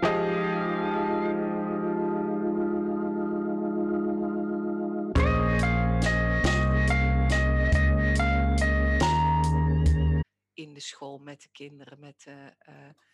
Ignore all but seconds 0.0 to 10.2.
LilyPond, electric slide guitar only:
\new Staff \with { instrumentName = "Electric slide guitar" } { \time 12/8 \key f \minor \tempo 4. = 47 f''4. r1 r8 | ees''8 f''8 ees''8 ees''8 f''8 ees''8 ees''8 f''8 ees''8 bes''4. | }